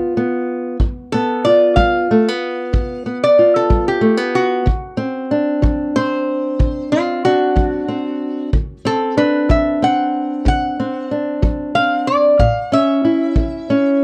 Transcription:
Already playing: G3 B3 F4
0.17 B3
0.80 G2, kick
1.12 B3 A4
1.45 F4 D5
1.76 G3 F5, kick
2.11 A3
2.28 B3
2.73 G2, kick
3.06 B3
3.24 D5
3.39 F4
3.56 A4
3.70 G3, kick
3.88 G4
4.01 A3
4.17 B3
4.35 F#4
4.66 D3, kick
4.97 C4
5.31 D4
5.62 F#3, kick
5.96 C4 C5
6.59 D3, kick
6.92 C4 F4
7.25 D4 F#4
7.56 F#3, kick
7.88 C4
8.53 D3, kick
8.85 C4 A4
9.17 D4 B4
9.49 F#3 E5, kick
9.82 C4 F#5
10.45 D3 F#5, kick
10.80 C4
11.11 D4
11.42 F#3, kick
11.75 C4 F5
12.07 D5
12.39 A2 F5, kick
12.72 C#4 E5
13.05 E4
13.36 E3, kick
13.70 C#4

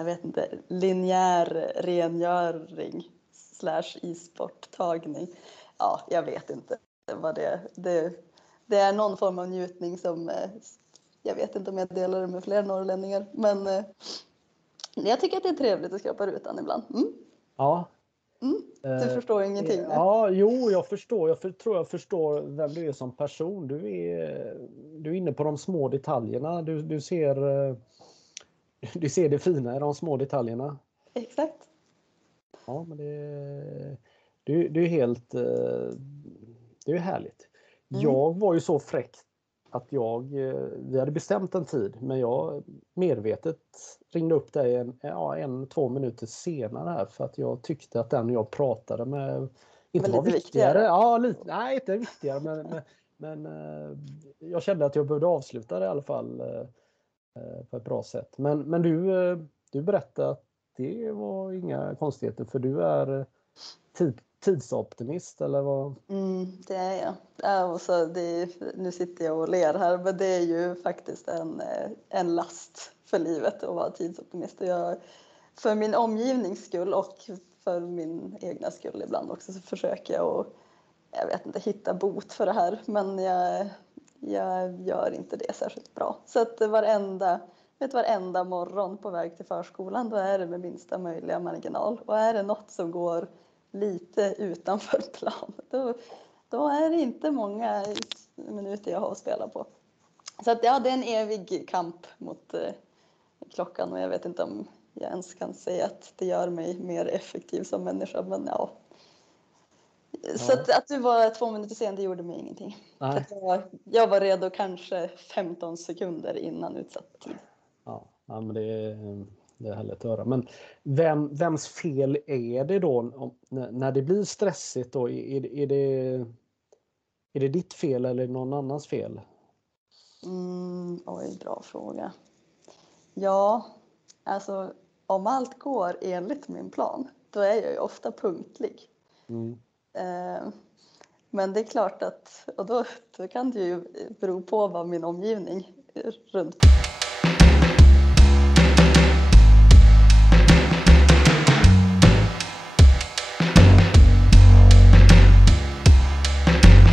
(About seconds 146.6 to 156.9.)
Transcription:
146.63 kick, ride
146.84 ride
147.02 ride
147.24 snare
147.40 C#2, snare, ride
147.62 snare
147.79 C#2, kick, ride
148.17 C#2, ride
148.56 snare, ride
148.77 snare, ride
148.95 snare, ride
149.33 G#1, ride
149.71 kick, ride
150.10 ride
150.32 snare
150.48 C#2, snare, ride
150.71 snare
150.86 C#2, snare, ride
151.09 snare, ride
151.25 snare, ride
151.47 snare, ride
151.63 F#2, ride
152.02 G#1, snare, ride
152.40 ride
152.79 kick, ride
153.01 ride
153.18 ride
153.40 snare
153.56 F#1, snare, ride
153.78 snare
153.94 F#1, kick, ride
154.32 F#1, ride
154.71 ride
154.93 snare
155.09 snare, ride
155.47 C#2, ride
155.86 kick, ride
156.25 ride
156.47 snare
156.63 F#1, snare, ride
156.86 snare

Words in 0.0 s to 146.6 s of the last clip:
vet inte, linjär rengöring slash isporttagning. Ja, jag vet inte vad det är. Det, det är någon form av njutning som, eh, jag vet inte om jag delar det med fler norrlänningar, eh, men jag tycker att det är trevligt att skrapa rutan ibland. Mm. Ja, Mm, du eh, förstår eh, ingenting? Eh, ja, jo, jag förstår. Jag för, tror jag förstår vem du är som person. Du är, du är inne på de små detaljerna. Du, du, ser, eh, du ser det fina i de små detaljerna. Exakt. Ja, men det, du, du är helt... Det är härligt. Mm. Jag var ju så fräck att jag, eh, vi hade bestämt en tid men jag medvetet ringde upp dig en, ja, en två minuter senare här för att jag tyckte att den jag pratade med inte var, var viktigare. viktigare. Ja, lite, nej, inte viktigare men, men, men eh, jag kände att jag behövde avsluta det i alla fall eh, på ett bra sätt. Men, men du, du berättade att det var inga konstigheter för du är tid, tidsoptimist eller vad? Mm, det är jag. Alltså, det är, nu sitter jag och ler här men det är ju faktiskt en, eh, en last för livet att vara tidsoptimist. Jag, för min omgivnings skull och för min egna skull ibland också så försöker jag att jag vet inte, hitta bot för det här men jag, jag gör inte det särskilt bra. Så att varenda, vet, varenda morgon på väg till förskolan då är det med minsta möjliga marginal och är det något som går lite utanför plan. Då, då är det inte många minuter jag har att spela på. Så att, ja, det är en evig kamp mot eh, klockan och jag vet inte om jag ens kan säga att det gör mig mer effektiv som människa, men ja. Så att, att, du var två minuter sen, det gjorde mig ingenting. Jag, jag, var redo kanske 15 sekunder innan utsatt tid. Ja, ja men det är, det är härligt att höra. Men vem, vems fel är det då om, när det blir stressigt? Då? Är, är, det, är det ditt fel eller någon annans fel? Mm, oj, bra fråga. Ja, alltså om allt går enligt min plan, då är jag ju ofta punktlig. Mm. Eh, men det är klart att, och då, då kan det ju bero på vad min omgivning runt